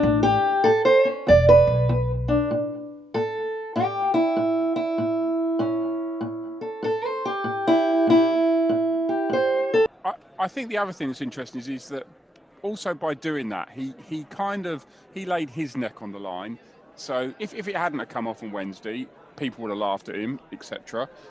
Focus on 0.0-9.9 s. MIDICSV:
0, 0, Header, 1, 3, 480
1, 0, Start_track
1, 0, Tempo, 616650
1, 41, Time_signature, 4, 2, 24, 8
1, 7675, End_track
2, 0, Start_track
2, 0, Title_t, "Steel-string acoustic guitar"
2, 0, Program_c, 0, 25
2, 0, Note_on_c, 0, 62, 103
2, 26, Note_on_c, 0, 45, 75
2, 174, Note_off_c, 0, 62, 0
2, 177, Note_on_c, 0, 67, 112
2, 478, Note_off_c, 0, 45, 0
2, 496, Note_on_c, 0, 69, 97
2, 509, Note_off_c, 0, 67, 0
2, 509, Note_on_c, 0, 45, 82
2, 659, Note_off_c, 0, 69, 0
2, 662, Note_on_c, 0, 72, 92
2, 818, Note_on_c, 0, 61, 45
2, 832, Note_off_c, 0, 72, 0
2, 960, Note_off_c, 0, 45, 0
2, 977, Note_off_c, 0, 61, 0
2, 986, Note_on_c, 0, 40, 78
2, 1000, Note_on_c, 0, 74, 88
2, 1154, Note_off_c, 0, 74, 0
2, 1157, Note_on_c, 0, 71, 102
2, 1439, Note_off_c, 0, 40, 0
2, 1473, Note_on_c, 0, 40, 86
2, 1639, Note_off_c, 0, 71, 0
2, 1777, Note_on_c, 0, 62, 52
2, 1922, Note_off_c, 0, 40, 0
2, 1937, Note_off_c, 0, 62, 0
2, 1952, Note_on_c, 0, 45, 72
2, 2402, Note_off_c, 0, 45, 0
2, 2447, Note_on_c, 0, 69, 91
2, 2450, Note_on_c, 0, 45, 78
2, 2891, Note_off_c, 0, 45, 0
2, 2920, Note_off_c, 0, 69, 0
2, 2923, Note_on_c, 0, 67, 79
2, 2929, Note_on_c, 0, 45, 76
2, 3219, Note_off_c, 0, 67, 0
2, 3222, Note_on_c, 0, 64, 82
2, 3371, Note_off_c, 0, 45, 0
2, 3398, Note_on_c, 0, 45, 72
2, 3695, Note_off_c, 0, 64, 0
2, 3704, Note_on_c, 0, 64, 79
2, 3846, Note_off_c, 0, 45, 0
2, 3877, Note_on_c, 0, 45, 73
2, 4325, Note_off_c, 0, 45, 0
2, 4352, Note_on_c, 0, 45, 79
2, 4356, Note_on_c, 0, 61, 50
2, 4803, Note_off_c, 0, 45, 0
2, 4831, Note_on_c, 0, 45, 74
2, 5143, Note_off_c, 0, 64, 0
2, 5146, Note_on_c, 0, 69, 50
2, 5283, Note_off_c, 0, 45, 0
2, 5313, Note_on_c, 0, 45, 74
2, 5323, Note_off_c, 0, 69, 0
2, 5326, Note_on_c, 0, 69, 84
2, 5489, Note_off_c, 0, 69, 0
2, 5489, Note_on_c, 0, 72, 84
2, 5647, Note_off_c, 0, 72, 0
2, 5647, Note_on_c, 0, 67, 84
2, 5764, Note_off_c, 0, 45, 0
2, 5792, Note_on_c, 0, 45, 71
2, 5974, Note_on_c, 0, 64, 108
2, 6243, Note_off_c, 0, 45, 0
2, 6282, Note_on_c, 0, 45, 69
2, 6289, Note_off_c, 0, 64, 0
2, 6304, Note_on_c, 0, 64, 97
2, 6446, Note_off_c, 0, 67, 0
2, 6728, Note_off_c, 0, 45, 0
2, 6767, Note_on_c, 0, 45, 78
2, 7075, Note_on_c, 0, 67, 47
2, 7098, Note_off_c, 0, 61, 0
2, 7210, Note_off_c, 0, 45, 0
2, 7235, Note_on_c, 0, 45, 75
2, 7254, Note_off_c, 0, 64, 0
2, 7264, Note_on_c, 0, 72, 85
2, 7568, Note_off_c, 0, 67, 0
2, 7574, Note_off_c, 0, 72, 0
2, 7578, Note_on_c, 0, 69, 76
2, 7675, Note_off_c, 0, 45, 0
2, 7675, Note_off_c, 0, 69, 0
2, 7675, End_track
3, 0, Start_track
3, 0, Title_t, "Upright bass"
3, 0, Program_c, 1, 32
3, 25, Note_on_c, 1, 33, 98
3, 268, Note_off_c, 1, 33, 0
3, 1006, Note_on_c, 1, 28, 98
3, 1241, Note_off_c, 1, 28, 0
3, 1302, Note_on_c, 1, 35, 90
3, 1818, Note_off_c, 1, 35, 0
3, 7675, End_track
0, 0, End_of_file